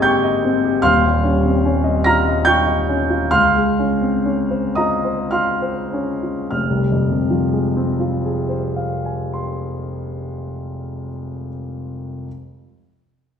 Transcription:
Already playing: G#1 G#2 G#3 A#3 C4 G4 D#5 G#5 A#5 D#6 F6 G#6 A#6
0.02 G4 G5 C#6 G6
0.24 D#5
0.44 C4
0.64 G4
0.82 D#1 D#2 F5 C6 F6
1.05 G3
1.24 C#4
1.45 C4
1.65 C#4
1.84 D#5
2.04 F4 A#5 F6 A#6
2.27 D#5
2.45 F4 G5 C#6 G6
2.66 D#5
2.89 C#4
3.10 F4
3.31 C#2 F5 C6 F6
3.56 G#3
3.79 C#4
4.01 C4
4.26 C#4
4.50 C5
4.75 F4 D#5 A#5 D#6
5.04 C5
5.31 F4 F5 C6 F6
5.62 C5
5.93 C#4
6.23 F4
6.51 F1 F6
6.70 C2
6.92 F2
7.10 C3
7.30 F3
7.53 G#3
7.76 C4
8.00 F4
8.25 G#4
8.49 C5
8.76 F5
9.05 G#5
9.33 C6

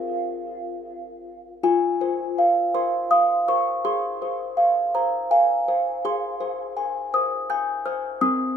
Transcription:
Already playing: F4 G#4 C5 F5
1.63 F4 G#5
2.01 C5
2.38 F5
2.75 C5 C6
3.11 F5 D#6
3.48 C5 C#6
3.85 G#4 C6
4.22 C5
4.57 F5
4.95 C5 A#5
5.31 F5 G#5
5.68 C5
6.05 G#4 C6
6.40 C5
6.77 G#5
7.14 C5 D#6
7.50 G#5 G6
7.86 C5 F6
8.21 C4 D#6

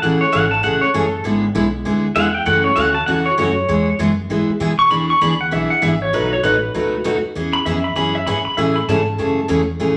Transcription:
0.02 A1 C#3 E3 A3 C#4 G#4 F#5
0.21 C#5
0.32 G#1 C#3 E3 A3 C#4 G#4 F#5
0.51 A5
0.63 A1 C#3 E3 A3 C#4 G#4 F#5
0.81 C#5
0.93 F#1 C#3 E3 A3 C#4 G#4 A4
1.24 G#1 D3 G#3 B3 E4 G#4
1.55 B1 D3 G#3 B3 E4 G#4
1.85 D2 D3 G#3 B3 E4 G#4
2.15 E2 D3 G#3 B3 E4 G#4 F#5
2.34 G5
2.46 F#2 C#3 E3 A3 C#4 F#4 F#5
2.64 C#5
2.76 D2 C#3 E3 A3 C#4 F#4 F#5
2.94 A5
3.06 E2 C#3 E3 A3 C#4 F#4 F#5
3.26 C#5
3.38 F#2 C#3 E3 A3 C#4 F#4 C#5
3.69 E2 E3 G#3 B3 E4 G#4
3.99 F#2 E3 G#3 B3 E4 G#4
4.29 G#2 E3 G#3 B3 E4 G#4
4.49 muted upright bass stroke
4.60 B2 E3 G#3 B3 E4 G#4
4.79 C#6
4.90 E2 E3 B3 D4 G#4 B5
5.10 C#6
5.21 D2 E3 B3 D4 G#4 B5
5.41 F#5
5.51 B1 E3 B3 D4 G#4 E5
5.70 F#5
5.82 G#1 E3 B3 D4 G#4 E5
6.02 C#5
6.13 B1 B2 F#3 A3 D#4 F#4 B4
6.33 C#5
6.43 A1 B2 F#3 A3 D#4 F#4 B4
6.63 B4
6.74 C#2 B2 F#3 A3 D#4 F#4
7.04 D#2 B2 F#3 A3 D#4 F#4
7.24 muted upright bass stroke
7.35 E2 E3 B3 C#4 G#4
7.53 B5
7.66 F2 E3 B3 C#4 G#4 E5
7.84 B5
7.95 F#2 E3 B3 C#4 G#4 B5
8.15 E5
8.26 G#2 E3 B3 C#4 G#4 B5
8.45 B5, muted upright bass stroke
8.57 A2 C#3 E3 A3 C#4 G#4 E5
8.76 B5
8.88 G#2 C#3 E3 A3 C#4 G#4 A5
9.18 F#2 C#3 E3 A3 C#4 G#4
9.48 E2 C#3 E3 A3 C#4 G#4
9.79 A1 C#3 E3 A3 C#4 G#4

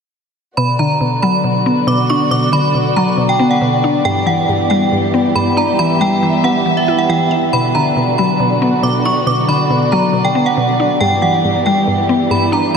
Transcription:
0.57 B2 D3 B3 F#4 D5 B5
0.79 D3 A#5
1.01 B2
1.22 F#3 B5
1.44 B2
1.66 B3
1.87 B2 D6
2.10 D4 C#6
2.31 B2 D6
2.52 D3 B5
2.75 B2
2.96 F#3 A#5
3.17 B2
3.29 G5
3.39 B3
3.51 F#5
3.61 B2
3.84 D4
4.05 G2 E3 G4 G5
4.26 E3 F#5
4.49 G2
4.70 G3 G5
4.92 G2
5.14 B3
5.35 G2 B5
5.57 D4 A#5
5.79 E3 E5 B5
6.01 G3 G5
6.23 E3
6.44 B3 F#5
6.66 E3
6.77 E5
6.88 E4
6.98 F#5
7.09 E3 G5
7.31 E5
7.53 B2 D3 F#4 D5 B5
7.75 D3 A#5
7.96 B2
8.18 F#3 B5
8.40 B2
8.62 B3
8.83 B2 D6
9.05 D4 C#6
9.27 B2 D6
9.48 D3 B5
9.70 B2
9.92 F#3 A#5
10.13 B2
10.25 G5
10.35 B3
10.46 F#5
10.57 B2
10.80 D4
11.01 G2 E3 B3 G4 G5
11.22 E3 F#5
11.45 G2
11.66 G3 G5
11.88 G2
12.09 B3
12.31 G2 B5
12.52 D4 A#5

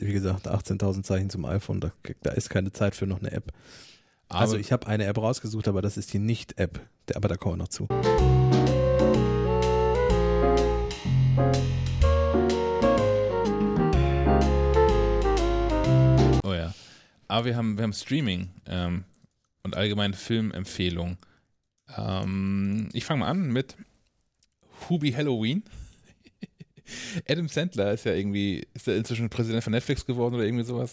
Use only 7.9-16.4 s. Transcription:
Already playing: B1 G4
8.03 F3 A4, snare, ride
8.17 C2 D#3 F#4, ride
8.51 A#3 D4 D#4 F#4, snare
8.66 F#3 C5, hi-hat pedal, ride
8.99 A3 C#4 D#4 F#4, ride
9.13 B1 D#3 G#4, ride
9.46 F#3 A4
9.62 hi-hat pedal, ride
9.95 G#3 B4, ride
10.09 A#1 F3 G#4, ride
10.42 C4 C#4 F4 G#4
10.57 hi-hat pedal, ride
10.90 muted upright bass stroke, ride
11.05 F1
11.37 C4 C#4 F4 G#4
11.53 hi-hat pedal, ride
11.86 ride
12.00 D#2 A#3 C#5, ride
12.34 C#3 A#3 C#4 F4 F#4
12.49 F#3 A#4, hi-hat pedal, ride
12.81 A#1 A#3 C4 D#4 F4 C#5, ride
12.96 G#1 G#3 C5, ride
13.29 F#3 A#4
13.45 D#3 G#4, hi-hat pedal, high tom
13.60 high tom
13.76 D#3 G4, muted upright bass stroke, mid tom
13.93 C#2 C#3 F4, kick, crash
14.26 D#3 G#3 C4 D#4 F4 G4
14.41 F3 G#4, hi-hat pedal, ride
14.74 F3 A4, ride
14.87 G#1 F3 G#4, ride
15.22 D#3 G4, ride
15.37 C#3 F4, hi-hat pedal, ride
15.69 C3 D#4, ride
15.84 C2 C3 E4, ride
16.17 D3 A#3 D4 E4 F4 G4, snare, ride
16.33 E3 G4, hi-hat pedal, ride

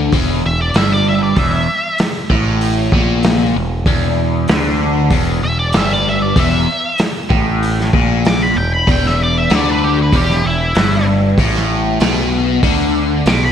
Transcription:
Already playing: D3
0.12 E1 E2, kick, open hi-hat
0.44 E1 E2 E5
0.62 D5
0.74 G1 G2 E5, snare, open hi-hat
0.93 D5
1.09 E5
1.23 D5
1.36 E1 E2 E5, kick, open hi-hat
1.98 snare, open hi-hat
2.30 A1 A2, kick
2.61 open hi-hat
2.92 A#1 A#2, kick
3.23 snare, open hi-hat
3.56 E1 E2
3.86 E1 E2, kick, open hi-hat
4.48 D2 D3, snare, open hi-hat
5.10 E1 E2, kick, open hi-hat
5.43 E2 E5
5.59 D5
5.73 G1 G2, snare, open hi-hat
5.77 E5
5.93 D5
6.09 E5
6.22 D5
6.36 E1 E2 E5, kick, open hi-hat
6.98 snare, open hi-hat
7.30 A1 A2, kick
7.63 open hi-hat
7.80 snare
7.93 A#1 A#2, kick
8.25 D6, snare, open hi-hat
8.43 B5
8.56 E1 E2 G5
8.74 B5
8.87 E1 E2, kick, open hi-hat
8.92 G5
9.06 E5, snare
9.23 D5
9.38 E5
9.50 D2 D3, snare, open hi-hat
9.55 D5
9.71 B4
9.84 G4
10.02 B4
10.13 E1 E2 G4, kick, open hi-hat
10.30 snare
10.44 E1 E2 E4
10.75 G1 G2, snare, open hi-hat
11.38 A1 A2, kick, open hi-hat
11.55 snare
12.00 B1 B2, snare, open hi-hat
12.63 D2 D3, kick, open hi-hat
13.26 B1 B2 D6, snare, open hi-hat
13.45 B5

